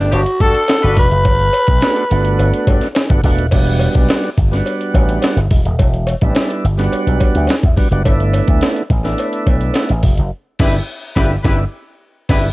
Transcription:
Already playing: A3 B3 D4 G4
0.11 G1 B3 D4 F#4 G4, closed hi-hat, cowbell
0.26 closed hi-hat
0.40 G2 D4 F#4 A4, kick, closed hi-hat
0.55 closed hi-hat
0.68 snare, closed hi-hat, cowbell
0.82 G1 D4 F#4 B4, closed hi-hat
0.97 F1 B4, kick, open hi-hat
1.11 F#1, closed hi-hat
1.25 G1, kick, closed hi-hat, cowbell
1.39 closed hi-hat
1.53 closed hi-hat, cowbell
1.67 B1, kick, closed hi-hat
1.81 A3 B3 D4 F#4, snare, closed hi-hat, cowbell
1.96 closed hi-hat
2.10 G1 A3 B3 D4 F#4, closed hi-hat
2.25 closed hi-hat
2.39 G1, closed hi-hat, cowbell
2.54 closed hi-hat
2.67 G2, kick, closed hi-hat, cowbell
2.81 snare, closed hi-hat
2.95 snare, closed hi-hat, cowbell
3.09 G1 A3 B3 D4 F#4, kick, closed hi-hat
3.24 E1 A3 B3 D4 F#4, kick, open hi-hat
3.38 D#1, closed hi-hat
3.51 E1 G3 B3 D4 F#4, kick, closed hi-hat, crash, cowbell
3.67 closed hi-hat
3.79 closed hi-hat, cowbell
3.95 B1, kick, closed hi-hat
4.09 snare, closed hi-hat, cowbell
4.24 closed hi-hat
4.38 G1, kick, closed hi-hat
4.51 G3 B3 D4 F#4, snare, closed hi-hat
4.66 closed hi-hat, cowbell
4.81 closed hi-hat
4.94 A1, kick, closed hi-hat, cowbell
5.09 closed hi-hat
5.22 snare, closed hi-hat, cowbell
5.36 G1, closed hi-hat
5.51 E1, kick, open hi-hat
5.65 D#1, closed hi-hat
5.79 E1, kick, closed hi-hat, cowbell
5.94 closed hi-hat
6.07 closed hi-hat, cowbell
6.21 A1 G3 B3 D4 E4, kick, closed hi-hat
6.35 snare, closed hi-hat, cowbell
6.50 closed hi-hat
6.64 G1, closed hi-hat
6.78 G3 B3 D4 F#4, snare, closed hi-hat
6.92 closed hi-hat, cowbell
7.07 B1, closed hi-hat
7.20 kick, closed hi-hat, cowbell
7.35 D2, closed hi-hat
7.47 snare, closed hi-hat, cowbell
7.63 E2, kick, closed hi-hat
7.77 G3 B3 D4 F#4, kick, open hi-hat
7.91 F#1 G3 B3 D4 F#4, closed hi-hat
8.05 G1 A3 B3 D4 E4, kick, closed hi-hat, cowbell
8.20 closed hi-hat
8.34 closed hi-hat, cowbell
8.48 D2, kick, closed hi-hat
8.61 snare, closed hi-hat, cowbell
8.76 closed hi-hat
8.90 A1, kick, closed hi-hat
9.03 A3 B3 D4 E4, snare, closed hi-hat
9.18 closed hi-hat, cowbell
9.33 closed hi-hat
9.47 B1, kick, closed hi-hat, cowbell
9.61 closed hi-hat
9.74 snare, closed hi-hat, cowbell
9.89 A1, closed hi-hat
10.03 F1, kick, open hi-hat
10.18 F#1, closed hi-hat
10.59 G1 B3 D4 E4 G4 B4, kick, snare, crash
10.67 E4
11.15 G1 B3 D4 E4 G4 B4, kick, snare
11.43 G1 B3 D4 E4 G4 B4, kick, snare
12.29 G1 B3 D4 E4 G4 B4, kick, snare, crash

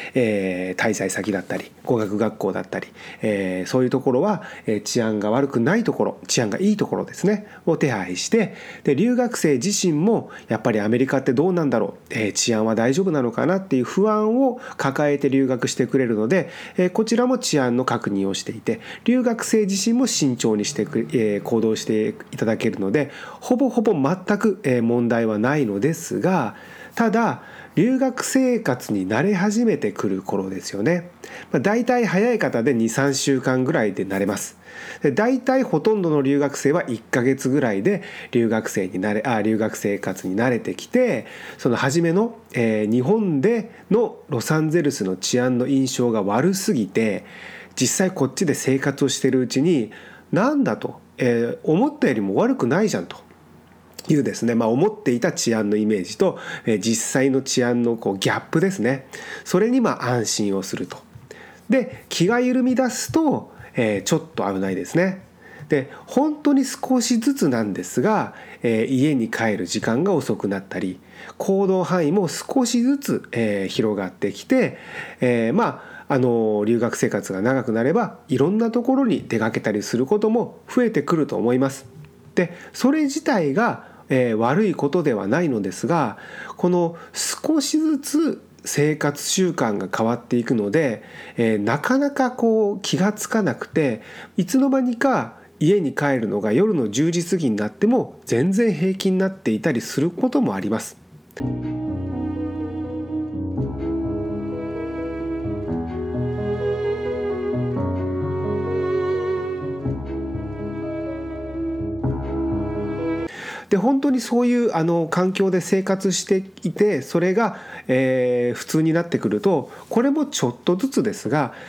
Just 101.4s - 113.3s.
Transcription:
101.40 B1 D#4
101.64 D#4
101.88 F#2
102.12 B3
102.36 B4
102.60 A#4
102.84 B4
103.09 D#4
103.33 F#2
103.57 C#2 E4
103.81 E4
104.05 G#2
104.29 G#3
104.52 B4
104.75 A#4
104.97 B4
105.20 E4
105.44 G#2
105.67 E2 G#4
105.91 F#4
106.14 B2
106.38 G#3
106.60 B4
106.84 A#4
107.05 B4
107.30 F#4
107.53 B2
107.75 F#2 F#4
107.99 F#4
108.21 C#3
108.44 G#3
108.66 A#4
108.90 G#4
109.14 A#4
109.37 F#4
109.61 C#3
109.85 C#2 E4
110.09 E4
110.34 G#2
110.58 G#3
110.82 D#5
111.06 C#5
111.30 D#5
111.54 E4
111.79 G#2
112.04 C#2 E4
112.28 E4
112.51 G#2
112.75 G#3
112.98 B4
113.22 A#4

